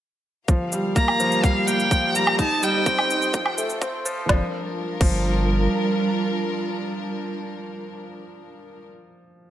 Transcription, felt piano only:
0.49 F3
0.72 G3
0.96 A#3
1.20 F3
1.44 G3
1.68 A#3
1.91 F3
2.15 G3
2.39 D#4
2.62 G3
2.86 C4
3.10 D#4
3.34 F3
3.58 A3
3.82 C4
4.05 F3
4.29 F3
5.01 F3

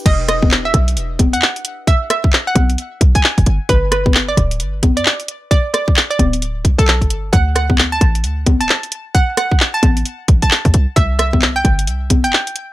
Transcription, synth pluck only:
0.06 D#5
0.28 D#5
0.65 E5
1.33 F#5
1.88 E5
2.11 E5
2.47 F#5
3.15 G#5
3.69 B4
3.92 B4
4.28 D5
4.97 D5
5.51 D5
5.74 D5
6.10 D5
6.79 A4
7.33 F#5
7.55 F#5
7.92 A5
8.61 A5
9.15 F#5
9.37 F#5
9.74 A5
10.42 A5
10.96 E5
11.19 E5
11.56 G5
12.24 G5

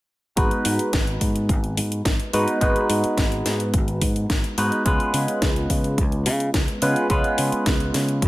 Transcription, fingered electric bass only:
0.37 G#1
0.66 G#2
0.93 G#1
1.21 G#2
1.49 G#1
1.78 G#2
2.05 G#1
2.34 G#2
2.61 G#1
2.90 G#2
3.04 muted fingered electric bass stroke
3.18 G#1
3.46 G#2
3.74 G#1
4.02 G#2
4.30 G#1
4.58 G#2
4.86 C#2
5.14 C#3
5.42 C#2
5.70 C#3
5.98 C#2
6.26 C#3
6.54 C#2
6.82 C#3
7.10 C#2
7.38 C#3
7.52 muted fingered electric bass stroke
7.66 C#2
7.94 C#3
8.22 C#2

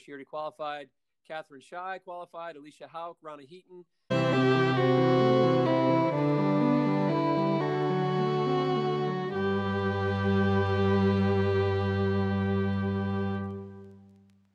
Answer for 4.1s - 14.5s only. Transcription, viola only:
4.13 E3
4.34 C3
4.55 E3
4.76 C3
4.97 E3
5.21 A3
5.43 E3
5.66 C3
5.90 E3
6.14 D3
6.37 G3
6.61 B3
6.86 G3
7.10 D3
7.37 G3
7.61 D3
7.90 F#3
8.18 A3
8.46 C4
8.76 A3
9.07 F#3
9.33 G3

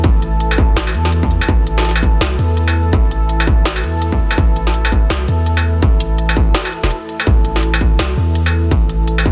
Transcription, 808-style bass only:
0.04 A1
0.76 A1
0.94 E2
1.48 A1
2.21 C2
2.39 E2
2.93 A1
3.83 E2
4.38 A1
5.10 C2
5.28 E2
5.83 A1
6.83 E1
7.27 A1
7.99 C2
8.17 E2
8.71 A1

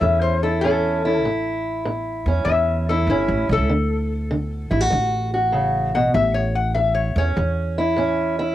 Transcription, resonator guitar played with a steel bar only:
0.00 E5
0.21 C5
0.43 A4
0.61 A4
2.45 E5
2.89 A4
3.10 E4
3.52 A4
5.95 F#5
6.14 E5
6.34 C#5
6.55 F#5
6.74 E5
6.95 C#5
7.18 C#5

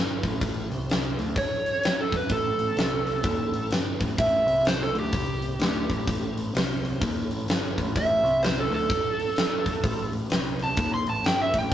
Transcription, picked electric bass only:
Already playing: G1
0.23 A1
0.41 A1
0.71 C2
1.18 D2
2.30 A1
2.58 A1
2.76 C2
3.24 D#2
3.52 A1
3.70 G1
4.00 A1
4.18 A1
4.46 C2
4.94 D2
5.12 C2
5.59 D2
5.90 A1
6.07 A1
6.35 A1
6.54 C2
7.01 D#2
7.30 A1
7.47 G1
7.78 A1
7.95 A1
8.24 C2
8.70 D2
9.84 A1
10.12 A1
10.29 C2
10.77 D#2
11.06 A1
11.23 G1
11.54 A1

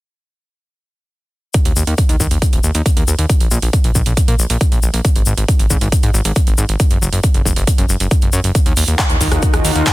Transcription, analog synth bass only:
1.65 D#2
1.76 D#2
1.87 D#2
2.09 D#2
2.20 D#2
2.31 D#2
2.53 D#1
2.64 D#2
2.75 D#2
2.97 D#2
3.07 D#2
3.19 D#2
3.40 A#1
3.51 A#1
3.62 A#1
3.84 A#1
3.95 A#1
4.06 A#1
4.28 A#2
4.39 A#1
4.50 A#1
4.72 A#1
4.83 A#1
4.93 A#1
5.15 G#1
5.26 G#1
5.37 G#1
5.59 G#1
5.70 G#1
5.81 G#1
6.03 G#2
6.14 G#1
6.25 G#1
6.47 G#1
6.58 G#1
6.69 G#1
6.91 F#1
7.02 F#1
7.12 F#1
7.34 F#1
7.45 F#1
7.56 F#1
7.78 F#1
7.89 F#1
8.00 F#1
8.22 F#1
8.33 F#2
8.44 F#1
8.66 D#2
8.77 D#2
8.88 D#2
9.10 D#2
9.21 D#2
9.32 D#2
9.54 D#1
9.64 D#2
9.75 D#2

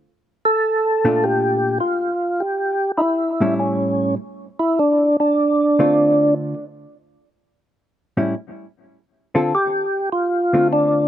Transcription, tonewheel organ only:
0.45 A4
1.24 G4
1.80 F4
2.40 G4
2.98 D#4 E4
3.60 C#4
4.59 E4
4.79 D4
5.20 D4
9.55 G4
10.12 F4
10.73 D4

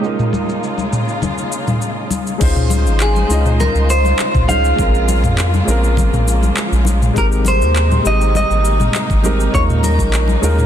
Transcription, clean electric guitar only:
3.02 G#4
3.60 A#4
3.90 C5
4.49 F5
7.18 A#4
7.48 C5
8.07 D#5
8.37 D#5
9.55 C#5
9.84 A#4

